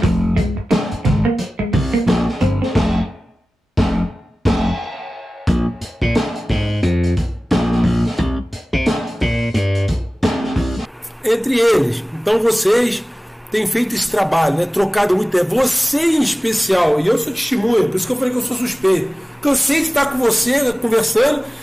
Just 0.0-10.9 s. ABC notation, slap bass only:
X:1
M:4/4
L:1/16
Q:"Swing 16ths" 1/4=88
K:Fm
V:1 name="Slap bass" clef=bass
F,,,2 z4 A,,, z3 C,, z B,,, z G,,, z | F,,,2 z4 F,,,2 z2 F,,,2 z4 | B,,, z2 B,, z2 A,,2 F,,2 z2 B,,,2 B,,, z | C,, z2 C, z2 B,,2 G,,2 z2 C,,2 C,, z |]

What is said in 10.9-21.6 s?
entre eles. Então vocês têm feito esse trabalho, né? trocado muito tempo. Você em especial, e eu sou testemunha, por isso que eu falei que eu sou suspeito. Cansei de estar com você conversando